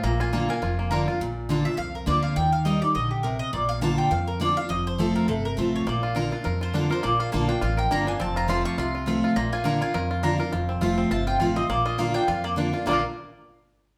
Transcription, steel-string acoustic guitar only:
0.04 A#2
0.33 D3 A#3 D4 F4
0.49 D4 F4
0.62 F2
0.91 D3 A#3 D4 F4
1.08 D4 F4
1.21 A#2
1.49 D3 A#3 D4 F4
1.65 D4 F4
1.77 F2
2.06 D3 A#3 D4 F4
2.36 D#3
2.65 G3 A#3 D#4 G4
2.82 D#4 G4
2.95 D3
3.24 C3
3.53 A#2
3.81 D3 A#3 D4 F4
4.11 F2
4.40 D3 A#3 D4 F4
4.56 D4 F4
4.69 F2
4.98 F3 A3 C4 F4
5.28 C3
5.57 F3 A3 C4 F4
5.87 A#2
6.15 D3 A#3 D4 F4
6.31 D4 F4
6.44 F2
6.74 D3 A#3 D4 F4
6.89 D4 F4
7.03 A#2
7.32 D3 A#3 D4 F4
7.49 D4 F4
7.62 F2
7.91 D3 A#3 D4 F4
8.07 D4 F4
8.20 F2
8.48 F3 A3 C4 F4
8.78 C3
9.06 F3 A3 C4 F4
9.36 A#2
9.64 D3 A#3 D4 F4
9.81 D4 F4
9.94 F2
10.23 D3 A#3 D4 F4
10.38 D4 F4
10.53 F2
10.81 F3 A3 C4 F4
11.11 C3
11.40 F3 A3 C4 F4
11.56 C4 F4
11.70 A#2
11.98 D3 A#3 D4 F4
12.14 D4 F4
12.28 F2
12.56 D3 A#3 D4 F4
12.73 D4 F4
12.86 A#2 D3 A#3 D4 F4

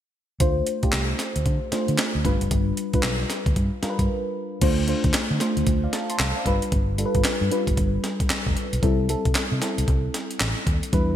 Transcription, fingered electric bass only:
0.40 D2
0.83 muted fingered electric bass stroke
0.93 C2
1.36 D2
1.46 D3
1.72 muted fingered electric bass stroke
1.89 D3
2.15 D2
2.25 G1
2.41 F#1
2.51 G1
2.94 muted fingered electric bass stroke
3.04 B1
3.46 D2
3.56 G2
3.83 muted fingered electric bass stroke
3.99 G2
4.62 D2
5.04 D2
5.14 muted fingered electric bass stroke
5.31 D3
5.57 D2
5.67 D2
6.20 C2
6.46 G1
6.72 G1
7.15 G1
7.25 muted fingered electric bass stroke
7.41 G2
7.67 G1
7.77 G1
8.30 muted fingered electric bass stroke
8.47 F1
8.73 B1
8.83 C2
9.26 C2
9.52 C3
9.78 C2
9.88 C2
10.40 A1
10.67 D#2
10.93 E2

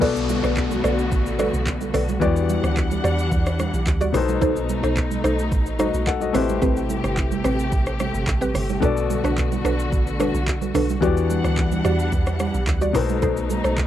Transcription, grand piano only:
0.00 B2 B3 F#4 A4 D5
2.20 E3 B3 F#4 G4
2.24 D5
4.13 B2 B3 D#4 A4 C5
5.79 F#4 D#5
6.07 A4 F#5
6.21 F#4 D#5
6.33 A3 E4 G4 B4 C5
8.80 B2 B3 F#4 A4
8.84 D5
11.01 E3 B3 F#4 G4 D5
12.93 B2 B3 D#4 A4
12.97 C5

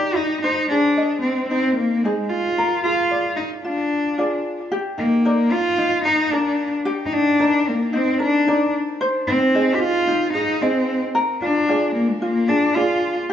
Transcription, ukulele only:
Already playing: D#4 G4 A#4 D5
0.44 C5
0.70 G#4
0.97 D#5
1.51 D#4
2.05 D#4 G#4 D#5
2.58 A#4
2.84 G#4
3.11 D5
3.64 F4
4.18 F4 G#4 D5
4.72 G4
4.98 D#4
5.25 D#4 A#4 D5
5.78 D#4
6.05 A#4
6.33 A#4 D5
6.85 G4
7.12 D#4
7.39 D#4 A#4 D5
7.93 D#4
8.20 A#4
8.47 D#4 A#4 D5
9.01 C5
9.27 D#4
9.54 D#4 G#4 D#5
10.07 D#4
10.34 G#4
10.61 D#4 G#4 D#5
11.15 A#4
11.42 F4
11.69 F4 G#4 D5
12.22 F4
12.48 G#4
12.76 F4 G#4 D5
13.29 G4

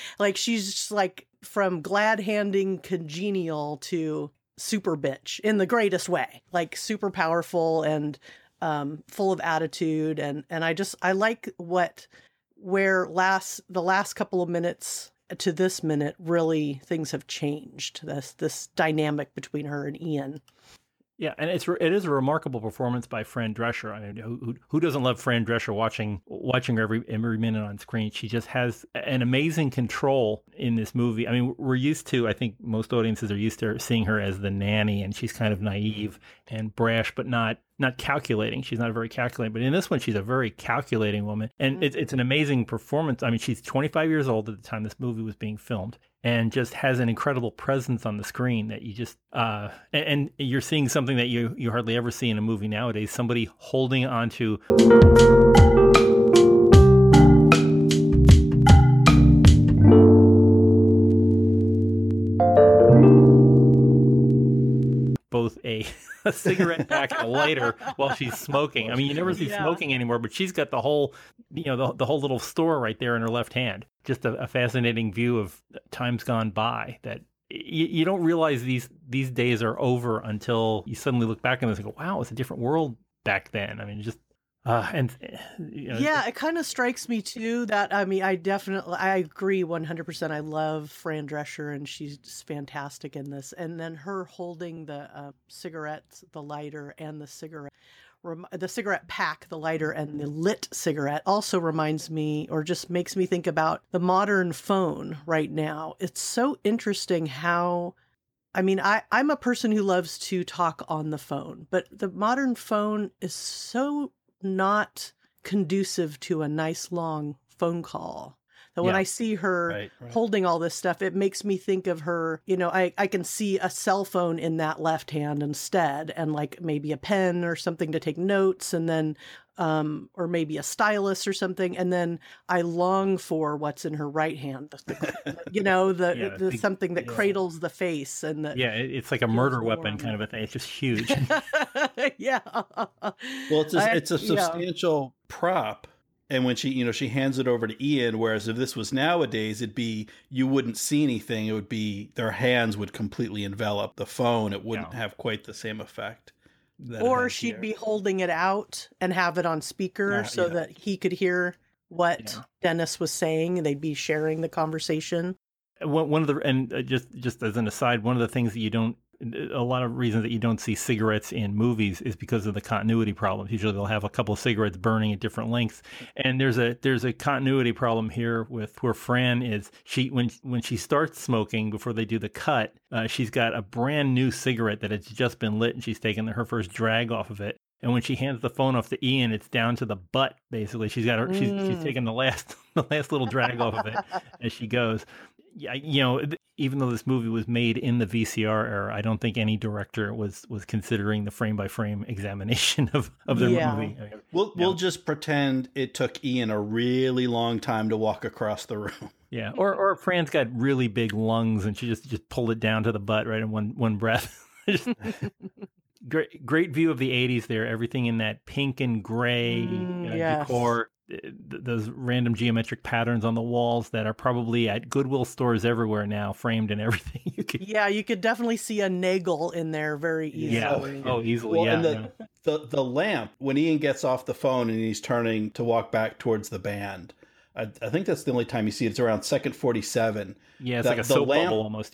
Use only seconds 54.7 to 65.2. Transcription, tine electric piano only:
Already playing: A3 A#3 F4 G4 A#4 C5
54.78 A3 A#3 F4
54.90 A#4
55.16 A#4
55.77 G4
56.33 F4
56.72 G4
57.12 D#3 A#3 D4
59.06 D#3 A#3 D4
59.78 G2 A3
59.84 A#3 D4 F4
59.91 A4
62.40 C5 F5
62.57 A4 D5
62.80 F4 A#4
62.89 C3 A#3
62.96 D4 D#4
63.03 G4

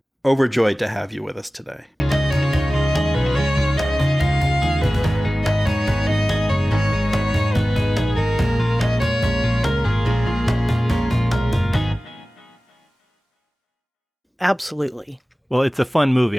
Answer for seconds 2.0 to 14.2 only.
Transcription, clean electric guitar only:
Already playing: C#3 G#4
2.01 F4
2.12 D#4
2.33 D#4
2.43 F4
2.53 D#4
2.74 F4
2.95 G#4
3.17 D#4
3.26 F4
3.37 C#3
3.58 F4
3.78 D#4
3.99 F4
4.20 D#4
4.41 F4
4.62 G#4
4.83 G#2
5.04 G#2
5.25 D#4
5.46 B3
5.67 D#4
5.88 B3
6.09 D#4
6.29 G#4
6.51 D#4
6.72 G#2
6.93 D#4
7.13 B3
7.35 D#4
7.55 B3
7.76 D#4
7.97 G#4
8.18 D#4
8.39 A#2
8.60 F4
8.81 C#4
9.02 F4
9.23 C#4
9.44 F4
9.64 A#4
9.85 F4
10.06 A#2
10.27 F4
10.48 C#4
10.69 F4
10.90 C#4
11.11 F4
11.32 A#4
11.53 F4
11.73 G#2 D#3 F#3 B3 D#4 G#4

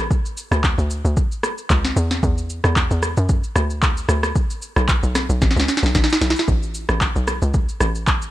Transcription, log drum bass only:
0.51 D2
0.78 D2
1.05 D2
1.70 C#2
1.96 E2
2.23 E2
2.64 E2
2.91 E2
3.17 F#2
3.56 D2
4.09 D2
4.77 B1
5.03 B1
5.29 B1
5.42 A1
5.56 C#2
5.83 B1
5.95 A1
6.21 B1
6.48 A1
6.89 A1
7.16 B1
7.42 C#2
7.81 A1

